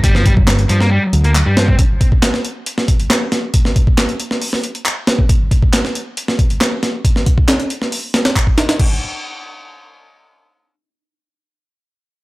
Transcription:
<<
  \new Staff \with { instrumentName = "Distorted electric guitar" } { \clef bass \time 4/4 \key g \minor \tempo 4 = 137 g16 f16 g16 r8. f16 bes16 g16 r8 bes16 r16 g16 f16 c'16 | r1 | r1 | r1 |
r1 | r1 | r1 | }
  \new Staff \with { instrumentName = "Picked electric bass" } { \clef bass \time 4/4 \key g \minor g,,8. g,,8. g,8. r16 d,8. g,8. | r1 | r1 | r1 |
r1 | r1 | r1 | }
  \new DrumStaff \with { instrumentName = "Drums" } \drummode { \time 4/4 <hh bd>16 sn16 <hh bd>16 bd16 <hc hh sn>16 hh16 hh16 sn16 r8 hh16 hh16 <hc hh>8 <hh sn>16 bd16 | <hh bd>8 <hh bd>16 bd16 <hc hh sn>16 sn16 hh8 hh16 sn16 <hh bd>16 hh16 <hc hh sn>8 <hh sn>8 | <hh bd>16 sn16 <hh bd>16 bd16 <hc hh sn>16 hh16 hh16 sn16 hho16 sn16 hh16 hh16 <hc hh>8 <hh sn>16 bd16 | <hh bd>8 <hh bd>16 bd16 <hc hh sn>16 sn16 hh8 hh16 sn16 <hh bd>16 hh16 <hc hh sn>8 <hh sn>8 |
<hh bd>16 sn16 <hh bd>16 bd16 <hc hh sn>16 hh16 hh16 sn16 hho8 <hh sn>16 <hh sn>16 <hc hh bd>16 bd16 <hh sn>16 <hh sn>16 | <cymc bd>4 r4 r4 r4 | r4 r4 r4 r4 | }
>>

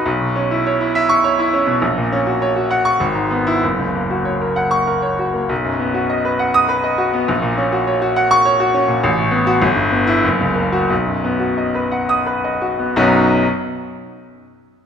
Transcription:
\new Staff \with { instrumentName = "Grand piano" } { \time 3/4 \key b \major \tempo 4 = 99 << { r4. r16 cis'''8 r8. | r4. r16 cis'''16 r8. e'16 | r4. r16 cis'''8 r8. | r4. r16 dis'''8 r8. |
r4. r16 cis'''8 r8. | r8. fis'16 r8. e'16 r8. fis'16 | r4. r16 dis'''8 r8. | <b,, fis, fis b dis' fis'>8 r2 r8 | } \\ { b,,16 b,16 cis'16 e'16 cis''16 e'16 e''8 cis''16 e'16 cis'16 b,16 | ais,,16 ais,16 cis'16 fis'16 cis''16 fis'16 fis''8 gis,,16 gis,16 b8 | fis,,16 cis,16 ais16 fis'16 cis''16 ais'16 fis''8 ais'16 cis''16 fis'16 ais16 | b,,16 fis,16 b16 fis'16 dis''16 b'16 fis''8 b'16 dis''16 fis'16 b16 |
ais,,16 ais,16 cis'16 fis'16 cis''16 fis'16 fis''8 cis''16 fis'16 cis'16 ais,16 | a,,16 a,16 b8 g,,16 g,16 b8 fis,,16 cis,16 ais8 | b,,16 fis,16 b16 fis'16 dis''16 b'16 fis''8 b'16 dis''16 fis'16 b16 | r2. | } >> }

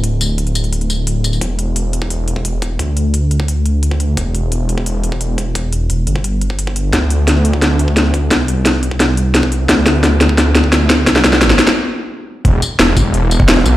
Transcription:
<<
  \new Staff \with { instrumentName = "Detuned saw bass" } { \clef bass \time 4/4 \key e \minor \tempo 4 = 174 d,,1 | e,,1 | d,1 | e,,1 |
e,,4 e,,8 g,,2~ g,,8 | d,1 | c,1 | d,1 |
c,4. r2 r8 | e,,8 r8 e,,2~ e,,8 b,,8 | }
  \new DrumStaff \with { instrumentName = "Drums" } \drummode { \time 4/4 hh8 <hh tamb>8 hh16 hh16 <hh tamb>16 hh16 hh16 hh16 <hh tamb>8 hh8 <hh tamb>16 tamb16 | <hh bd>8 hh8 hh8 hh16 bd16 hh8 hh16 bd16 hh8 <hh bd>8 | <hh bd>8 hh8 hh8 hh16 bd16 hh8 hh8 hh16 bd16 hh8 | <hh bd>8 hh8 hh8 hh16 bd16 hh8 hh16 bd16 hh8 <hh bd>8 |
<hh bd>8 hh8 hh8 hh16 bd16 hh8 hh16 bd16 hh16 bd16 hh8 | <hh bd sn>8 hh8 <hh sn>8 hh16 bd16 <hh sn>8 hh16 bd16 <hh sn>8 <hh bd>8 | <hh bd sn>8 hh8 <hh sn>8 hh16 bd16 <hh sn>8 hh8 <hh sn>16 bd16 hh8 | <hh bd sn>8 <hh sn>8 <hh sn>8 <hh sn>16 bd16 <hh sn>8 <hh sn>16 bd16 <hh sn>8 <hh bd sn>8 |
<hh bd sn>16 sn16 <hh sn>16 sn16 <hh sn>16 sn16 <hh sn>16 <hh bd sn>16 r4 r4 | <hh bd>8 <hh tamb>8 <hh sn>8 <hh bd tamb>8 hh8 <hh tamb>16 <bd ss>16 <hh sn>16 ss16 <hh tamb>8 | }
>>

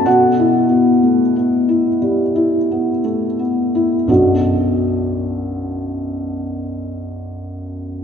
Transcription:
<<
  \new Staff \with { instrumentName = "Felt piano" } { \time 4/4 \key b \minor \tempo 4 = 60 <fis' fis''>2. r4 | <b,, fis, fis b d' fis'>1 | }
  \new Staff \with { instrumentName = "Felt piano" } { \time 4/4 \key b \minor \tuplet 3/2 { b,8 e'8 b8 a8 b8 e'8 g8 e'8 b8 a8 b8 e'8 } | r1 | }
>>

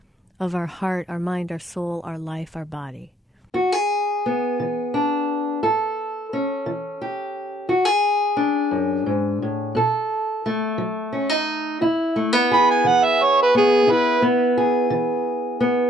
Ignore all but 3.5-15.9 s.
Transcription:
<<
  \new Staff \with { instrumentName = "Harmonica" } { \time 12/8 \key e \mixolydian \tempo 4. = 58 r1. | r1. | r4 b''16 gis''16 fis''16 e''16 cis''16 b'16 gis'8 b'8 r2 r8 | }
  \new Staff \with { instrumentName = "Steel-string acoustic guitar" } { \time 12/8 \key e \mixolydian << { fis'16 gis'8. b4 d'4 a'4 cis'4 g'4 | fis'16 gis'8. d'2 a'4 a4 cis'16 dis'8. | e'8 a16 b16 gis'4. b8 e'8 b8 gis'4. b8 | } \\ { e,4 r8 e4 r8 a,4 r8 e4 r8 | e,4 r8 fis,8 gis,8 a,8 b,4 r8 fis4 r8 | e,4 r8 e4 r8 e,4 r8 e4 r8 | } >> }
>>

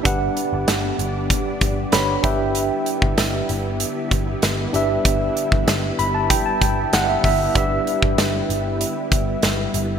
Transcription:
<<
  \new Staff \with { instrumentName = "Tine electric piano" } { \time 4/4 \key e \dorian \tempo 4 = 96 << { r2. b''8 g''8 | r1 | r4. b''16 a''16 g''16 a''16 g''8 fis''16 e''16 e''8 | r1 | } \\ { <d' g' b' fis''>2. <d' g' b' cis''>8 <d' g' b' e''>8~ | <d' g' b' e''>2.~ <d' g' b' e''>8 <d' g' b' e''>8~ | <d' g' b' e''>2.~ <d' g' b' e''>8 r8 | <d' g' b' e''>1 | } >> }
  \new Staff \with { instrumentName = "String machine" } { \time 4/4 \key e \dorian << { d'2.~ d'8 e'8~ | e'1~ | e'1~ | e'1 | } \\ { <d g b>1~ | <d g b>1~ | <d g b>1~ | <d g b>1 | } >> }
  \new Staff \with { instrumentName = "Picked electric bass" } { \clef bass \time 4/4 \key e \dorian g,,8 r16 g,,16 g,,8 g,,8. r16 g,,8 g,,8 g,,8~ | g,,8 r16 g,,16 g,,8 g,,8. r16 g,,8 g,,8 g,,8 | g,,8 r16 g,,16 g,,8 g,,8. r16 g,,8 g,,8 g,,8 | g,,8 r16 g,,16 g,,8 g,,8. r16 g,,8 g,,8 g,,8 | }
  \new DrumStaff \with { instrumentName = "Drums" } \drummode { \time 4/4 <hh bd>8 hh8 <hh sn>8 hh8 <hh bd>8 <hh bd>8 <hh sn>8 <hh bd>8 | hh8 hh16 bd16 <hh sn>8 hh8 hh8 <hh bd>8 <hh sn>8 hh8 | <hh bd>8 hh16 bd16 <hh sn>8 hh8 <hh bd>8 <hh bd>8 <hh sn>8 <hho bd>8 | <hh bd>8 hh16 bd16 <hh sn>8 hh8 hh8 <hh bd>8 <hh sn>8 hh8 | }
>>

